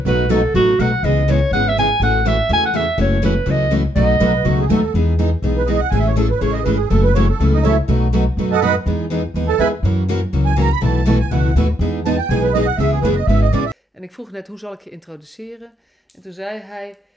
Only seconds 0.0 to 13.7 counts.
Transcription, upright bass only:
X:1
M:4/4
L:1/8
Q:"Swing" 1/4=245
K:E
V:1 name="Upright bass" clef=bass
B,,,4 A,,,2 B,,,2 | C,,4 G,,,4 | A,,,4 E,,4 | F,,,4 C,,4 |
B,,,2 B,,,2 C,,2 D,,2 | E,,4 B,,,4 | A,,,4 A,,,2 G,,,2 | F,,,4 C,,4 |
B,,,4 F,,4 | E,,4 D,,2 E,,2 | F,,4 C,,4 | B,,,4 C,,2 D,,2 |
E,,4 B,,,4 | C,,2 F,,,2 G,,,2 A,,,2 |]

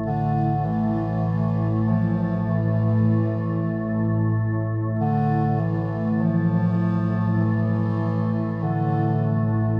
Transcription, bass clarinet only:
X:1
M:4/4
L:1/16
Q:1/4=49
K:Cmix
V:1 name="Bass clarinet" clef=bass
D,2 E,4 F,2 E,6 z2 | D,2 E,2 F,4 E,4 D,3 z |]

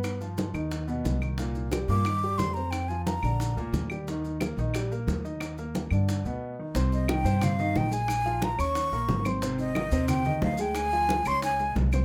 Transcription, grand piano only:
X:1
M:4/4
L:1/8
Q:1/4=179
K:Cm
V:1 name="Grand piano"
[_C_c] [F,F]2 [^D,^D]2 [=B,,=B,]2 [D,D] | [B,,B,]2 [G,G] [B,,B,] [E,E] [G,G]2 [Cc]- | [Cc] [F,F]2 [D,D]2 [B,,B,]2 [G,G] | [E,E]2 [B,B] [E,E] [G,G] [B,B]2 [Ee]- |
[Ee] [B,B]2 [D,D]2 [=B,,=B,]2 [E,E] | [C,Cc]2 [E,Ee] [C,Cc]2 [E,Ee]2 [A,Aa]- | [A,Aa] [F,Ff]2 [_D_d_d']2 [B,Bb]2 [Ccc'] | [C,Cc]2 [E,Ee] [C,Cc]2 [E,Ee]2 [A,Aa]- |
[A,Aa] [F,Ff]2 [_D_d_d']2 [A,Aa]2 [Ccc'] |]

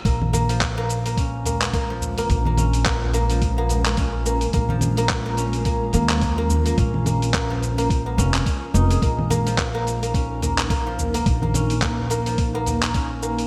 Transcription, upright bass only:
X:1
M:4/4
L:1/8
Q:"Swing 16ths" 1/4=107
K:Bbm
V:1 name="Upright bass" clef=bass
B,,,8 | B,,,8 | B,,,4- B,,, E,,3 | B,,,4- B,,, F,,, z F,,, |
B,,,8 | B,,,8 |]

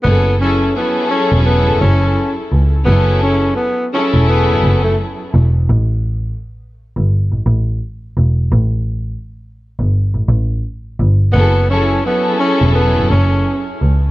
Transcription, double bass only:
X:1
M:4/4
L:1/16
Q:"Swing 16ths" 1/4=85
K:F#m
V:1 name="Double bass" clef=bass
F,,,4 z3 E,,, z F,,, F,,,2 z2 C,,2 | F,,,4 z3 E,,, z F,,, F,,,2 z2 E,,,2 | A,,,4 z3 =G,,, z A,,, A,,,2 z2 E,,,2 | A,,,4 z3 =G,,, z A,,, A,,,2 z2 G,,,2 |
F,,,4 z3 E,,, z F,,, F,,,2 z2 C,,2 |]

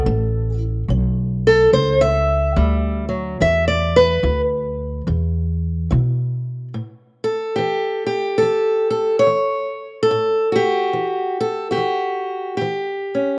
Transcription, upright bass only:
X:1
M:4/4
L:1/8
Q:"Swing" 1/4=72
K:Amix
V:1 name="Upright bass" clef=bass
A,,,2 B,,,2 C,,2 D,,2 | E,,2 D,,2 E,,2 B,,2 | z8 | z8 |]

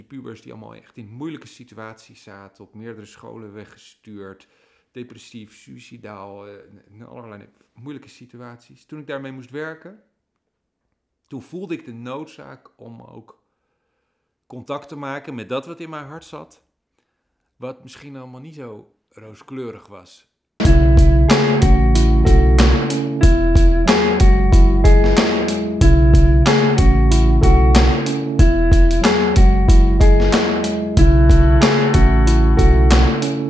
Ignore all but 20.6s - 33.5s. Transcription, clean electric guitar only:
X:1
M:4/4
L:1/16
Q:"Swing 16ths" 1/4=93
K:Bmix
V:1 name="Clean electric guitar"
E4 G2 F4 F3 z3 | E4 G2 F4 G6 | E4 G2 F4 F3 z3 | E4 G2 F4 G6 |
E4 G2 F4 F3 z3 |]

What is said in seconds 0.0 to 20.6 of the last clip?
pubers die allemaal echt in moeilijke situaties zaten, op meerdere scholen weggestuurd depressief, suicidaal, uh, in allerlei moeilijke situaties. Toen ik daarmee moest werken, toen voelde ik de noodzaak om ook contact te maken met dat wat in mijn hart zat, wat misschien allemaal niet zo rooskleurig was.